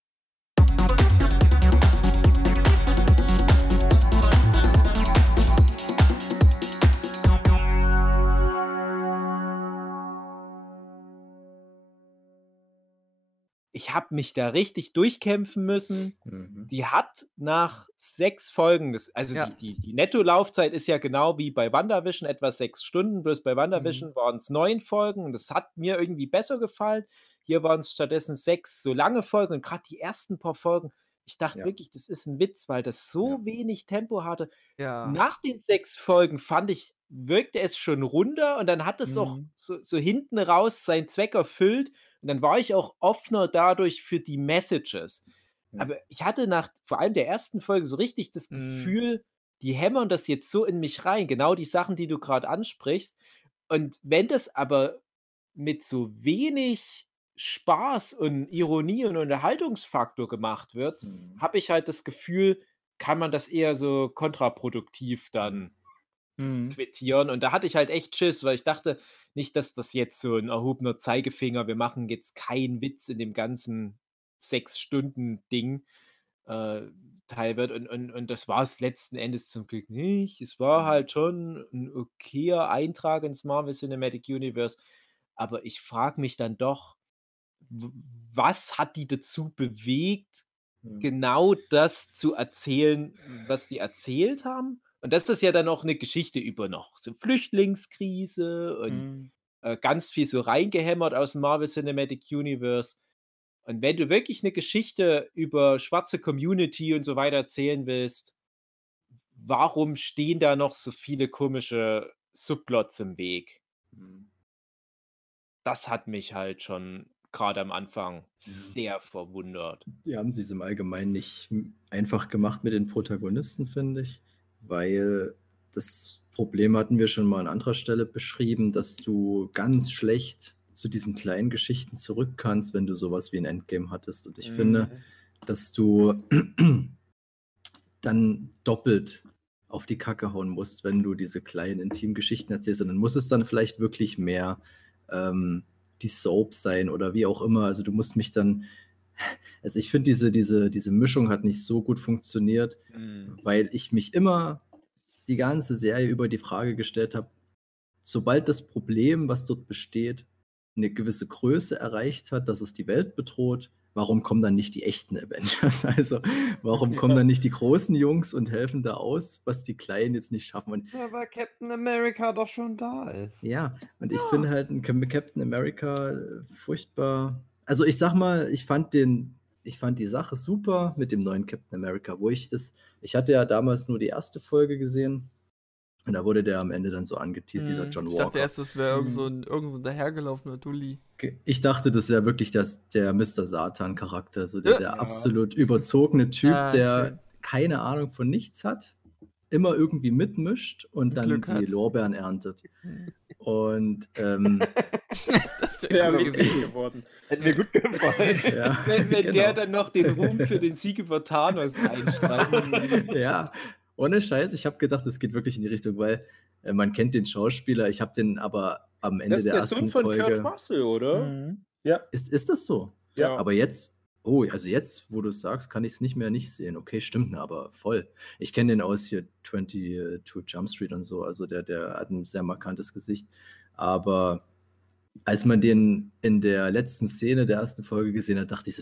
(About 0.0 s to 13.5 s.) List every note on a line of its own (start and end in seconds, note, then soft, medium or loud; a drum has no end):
0.58 0.63 F#3 medium
0.58 7.23 F#3 medium
0.58 4.58 C#4 medium
0.58 0.63 C#4 loud
0.58 7.23 C#4 medium
0.58 kick loud
0.58 closed hi-hat medium
0.68 0.75 F#1 medium
0.68 0.74 F#3 medium
0.68 closed hi-hat medium
0.78 0.86 F#1 loud
0.78 0.87 F#3 medium
0.78 0.84 F#3 medium
0.78 open hi-hat loud
0.78 high bongo soft
0.83 4.58 F#4 medium
0.83 4.58 F#5 medium
0.89 0.96 F#1 medium
0.89 0.95 B3 medium
0.89 closed hi-hat medium
0.99 1.05 F#3 medium
0.99 1.08 G4 loud
0.99 kick loud
0.99 clap loud
0.99 closed hi-hat medium
0.99 high bongo medium
1.05 4.58 C#5 loud
1.10 1.17 F#2 medium
1.10 1.15 F#3 medium
1.10 closed hi-hat medium
1.20 1.28 F#1 loud
1.20 1.26 A3 loud
1.20 1.26 C#4 medium
1.20 open hi-hat loud
1.20 high bongo soft
1.30 1.38 F#1 loud
1.30 1.36 F#3 medium
1.30 closed hi-hat medium
1.41 1.47 F#3 medium
1.41 1.46 F#3 loud
1.41 kick loud
1.41 closed hi-hat medium
1.51 1.59 C#2 medium
1.51 1.57 B3 medium
1.51 closed hi-hat medium
1.51 high bongo soft
1.62 1.69 C#2 loud
1.62 1.68 F#3 medium
1.62 1.70 F#3 medium
1.62 open hi-hat loud
1.72 1.80 C#2 medium
1.72 1.78 F#3 medium
1.72 closed hi-hat medium
1.72 high bongo medium
1.83 1.88 G3 medium
1.83 1.88 A3 medium
1.83 kick loud
1.83 clap loud
1.83 closed hi-hat medium
1.93 2.00 F#1 medium
1.93 1.99 F#3 medium
1.93 closed hi-hat medium
1.93 high bongo soft
2.03 2.11 F#1 loud
2.03 2.09 F#3 loud
2.03 2.09 C#4 medium
2.03 open hi-hat loud
2.14 2.21 F#1 loud
2.14 2.20 F#3 medium
2.14 closed hi-hat medium
2.24 2.30 F#3 medium
2.24 2.30 C#4 medium
2.24 kick loud
2.24 closed hi-hat medium
2.24 high bongo soft
2.35 2.42 F#1 medium
2.35 2.40 F#3 medium
2.35 closed hi-hat medium
2.45 2.53 F#1 loud
2.45 2.53 F#3 medium
2.45 2.51 A3 medium
2.45 open hi-hat loud
2.45 high bongo medium
2.55 2.63 F#1 medium
2.55 2.61 F#3 medium
2.55 2.62 B3 medium
2.55 closed hi-hat medium
2.66 2.72 F#3 medium
2.66 2.73 B3 medium
2.66 2.74 G4 loud
2.66 kick loud
2.66 clap loud
2.66 closed hi-hat medium
2.66 high bongo soft
2.76 2.84 F#1 medium
2.76 2.82 F#3 medium
2.76 closed hi-hat medium
2.87 2.94 F#1 loud
2.87 2.92 B3 medium
2.87 2.92 C#4 medium
2.87 open hi-hat loud
2.97 3.05 F#1 medium
2.97 3.03 F#3 medium
2.97 closed hi-hat medium
2.97 high bongo soft
3.08 3.13 F#3 loud
3.08 3.83 C#4 medium
3.08 kick loud
3.08 closed hi-hat medium
3.18 3.25 F#1 medium
3.18 closed hi-hat medium
3.18 high bongo medium
3.28 3.36 F#1 loud
3.28 3.37 F#3 medium
3.28 open hi-hat loud
3.39 3.46 F#1 medium
3.39 closed hi-hat medium
3.39 high bongo soft
3.49 3.55 G3 medium
3.49 kick loud
3.49 clap loud
3.49 closed hi-hat medium
3.60 3.67 F#1 medium
3.60 closed hi-hat medium
3.70 3.78 F#1 loud
3.70 3.76 F#3 medium
3.70 3.95 A3 medium
3.70 open hi-hat loud
3.70 high bongo soft
3.81 3.88 F#1 loud
3.81 closed hi-hat medium
3.90 3.96 A3 medium
3.90 3.97 A3 loud
3.90 5.58 E4 loud
3.90 kick loud
3.90 closed hi-hat medium
3.90 tambourine medium
3.90 high bongo medium
4.01 4.09 A1 medium
4.01 4.07 A2 medium
4.01 closed hi-hat medium
4.01 tambourine soft
4.09 4.19 A1 loud
4.09 4.18 A2 medium
4.09 4.20 A3 medium
4.09 5.58 A4 medium
4.09 5.58 A5 medium
4.09 open hi-hat loud
4.09 high bongo soft
4.22 4.30 A1 medium
4.22 4.28 G#3 loud
4.22 closed hi-hat medium
4.22 tambourine medium
4.33 4.38 A2 medium
4.33 4.41 B3 loud
4.33 kick loud
4.33 clap loud
4.33 closed hi-hat medium
4.33 tambourine medium
4.43 4.50 A2 medium
4.43 4.49 A2 medium
4.43 closed hi-hat medium
4.43 tambourine soft
4.43 high bongo soft
4.53 4.61 A1 loud
4.53 4.59 F#3 medium
4.53 4.59 E4 medium
4.53 open hi-hat loud
4.57 5.58 E5 medium
4.64 4.71 A1 loud
4.64 4.70 A2 medium
4.64 closed hi-hat medium
4.64 tambourine medium
4.64 high bongo medium
4.74 4.80 A2 medium
4.74 4.80 A3 loud
4.74 kick loud
4.74 closed hi-hat medium
4.74 tambourine medium
4.84 4.92 E1 medium
4.84 4.90 G#3 medium
4.84 closed hi-hat medium
4.84 tambourine soft
4.84 high bongo soft
4.95 5.03 E1 loud
4.95 5.01 A2 medium
4.95 5.03 A3 medium
4.95 open hi-hat loud
5.06 5.13 E1 loud
5.06 5.11 A2 medium
5.06 closed hi-hat medium
5.06 tambourine medium
5.16 5.22 F#3 medium
5.16 5.21 B3 medium
5.16 kick loud
5.16 clap loud
5.16 closed hi-hat medium
5.16 tambourine medium
5.16 high bongo soft
5.26 5.34 A1 medium
5.26 5.32 A2 medium
5.26 closed hi-hat medium
5.26 tambourine soft
5.37 5.44 A1 loud
5.37 5.42 A3 medium
5.37 5.42 A3 loud
5.37 open hi-hat loud
5.37 high bongo medium
5.47 5.55 A1 loud
5.47 5.53 A2 medium
5.47 closed hi-hat medium
5.47 tambourine medium
5.57 kick loud
5.57 closed hi-hat medium
5.57 tambourine medium
5.57 high bongo soft
5.68 closed hi-hat medium
5.68 tambourine soft
5.78 open hi-hat loud
5.89 closed hi-hat medium
5.89 tambourine medium
5.89 high bongo soft
5.99 kick loud
5.99 clap loud
5.99 closed hi-hat medium
5.99 tambourine medium
6.10 closed hi-hat medium
6.10 tambourine soft
6.10 high bongo medium
6.20 open hi-hat loud
6.30 closed hi-hat medium
6.30 tambourine medium
6.30 high bongo soft
6.41 kick loud
6.41 closed hi-hat medium
6.41 tambourine medium
6.51 closed hi-hat medium
6.51 tambourine soft
6.62 open hi-hat loud
6.62 high bongo soft
6.72 closed hi-hat medium
6.72 tambourine medium
6.82 kick loud
6.82 clap loud
6.82 closed hi-hat medium
6.82 tambourine medium
6.82 high bongo medium
6.93 closed hi-hat medium
6.93 tambourine soft
7.03 open hi-hat loud
7.03 high bongo soft
7.14 closed hi-hat medium
7.14 tambourine medium
7.24 7.36 F#1 loud
7.24 7.36 F#3 loud
7.24 10.78 F#3 medium
7.24 10.78 C#4 medium
7.24 kick loud
7.31 10.84 F#4 medium
7.37 10.90 C#5 medium
7.43 8.45 F#1 loud
7.43 10.98 F#3 medium
7.43 7.57 F#3 medium
7.43 10.96 F#5 medium
7.43 kick loud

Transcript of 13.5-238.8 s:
Ich habe mich da richtig durchkämpfen müssen. Mhm. Die hat nach sechs Folgen, das, also Ja. die, die, die Netto-Laufzeit ist ja genau wie bei WandaVision, etwa sechs Stunden. Bloß bei WandaVision waren es neun Folgen und das hat mir irgendwie besser gefallen. Hier waren es stattdessen sechs so lange Folgen und gerade die ersten paar Folgen, ich dachte Ja. wirklich, das ist ein Witz, weil das so Ja. wenig Tempo hatte. Ja. Nach den sechs Folgen fand ich, wirkte es schon runter und dann hat es auch Mhm. so, so hinten raus seinen Zweck erfüllt und dann war ich auch offener dadurch für die Messages. Ja. Aber ich hatte nach vor allem der ersten Folge so richtig das Mhm. Gefühl, die hämmern das jetzt so in mich rein, genau die Sachen, die du gerade ansprichst. Und wenn das aber mit so wenig Spaß und Ironie und Unterhaltungsfaktor gemacht wird, Mhm. habe ich halt das Gefühl, kann man das eher so kontraproduktiv dann Mhm. quittieren. Und da hatte ich halt echt Schiss, weil ich dachte nicht, dass das jetzt so ein erhobener Zeigefinger, wir machen jetzt keinen Witz in dem ganzen Sechs-Stunden-Ding äh, Teil wird. Und, und, und das war es letzten Endes zum Glück nicht. Es war halt schon ein okayer Eintrag ins Marvel Cinematic Universe. Aber ich frage mich dann doch, was hat die dazu bewegt, Mhm. genau das zu erzählen, was die erzählt haben. Und das ist ja dann auch eine Geschichte über noch so Flüchtlingskrise und Mhm. äh, ganz viel so reingehämmert aus dem Marvel Cinematic Universe. Und wenn du wirklich eine Geschichte über schwarze Community und so weiter erzählen willst, warum stehen da noch so viele komische Subplots im Weg? Mhm. Das hat mich halt schon gerade am Anfang sehr verwundert. Die haben sie es im Allgemeinen nicht einfach gemacht mit den Protagonisten, finde ich, weil das Problem hatten wir schon mal an anderer Stelle beschrieben, dass du ganz schlecht zu diesen kleinen Geschichten zurück kannst, wenn du sowas wie ein Endgame hattest. Und ich Mhm. finde, dass du dann doppelt auf die Kacke hauen musst, wenn du diese kleinen intimen Geschichten erzählst. Und dann muss es dann vielleicht wirklich mehr ähm, die Soap sein oder wie auch immer. Also du musst mich dann, also ich finde diese, diese, diese Mischung hat nicht so gut funktioniert, Mhm. weil ich mich immer die ganze Serie über die Frage gestellt habe, sobald das Problem, was dort besteht, eine gewisse Größe erreicht hat, dass es die Welt bedroht, warum kommen dann nicht die echten Avengers? Also warum kommen dann nicht die großen Jungs und helfen da aus, was die Kleinen jetzt nicht schaffen? Und Ja, weil Captain America doch schon da ist. ja, und ich finde halt Captain America äh, furchtbar. Also ich sag mal, ich fand den, ich fand die Sache super mit dem neuen Captain America, wo ich das, ich hatte ja damals nur die erste Folge gesehen und da wurde der am Ende dann so angeteased, dieser John Mhm. ich Walker. dachte erst, das wäre irgend so ein, irgend so ein dahergelaufener Dulli. Ich dachte, das wäre wirklich das, der Mr. Satan-Charakter, so der, Ja. der Ja. absolut überzogene Typ, Ah, der schön. keine Ahnung von nichts hat, immer irgendwie mitmischt und dann Glück die hat. Lorbeeren erntet. Hm. Und ähm, Das wie gewesen. geworden. Hätte mir gut gefallen. ja, Wenn, wenn genau. der dann noch den Ruhm für den Sieg über Thanos einstreicht. ja, ohne Scheiß, ich habe gedacht, es geht wirklich in die Richtung, weil äh, man kennt den Schauspieler, ich habe den aber am Ende Das ist der, der ersten Sohn von Folge. Kurt Russell, oder? Mhm. Ja, Ist, ist das so? ja. Aber jetzt, oh, also jetzt, wo du es sagst, kann ich es nicht mehr nicht sehen. Okay, stimmt, aber voll. Ich kenne den aus hier 22 Jump Street und so, also der, der hat ein sehr markantes Gesicht. Aber als man den in der letzten Szene der ersten Folge gesehen hat, dachte ich so,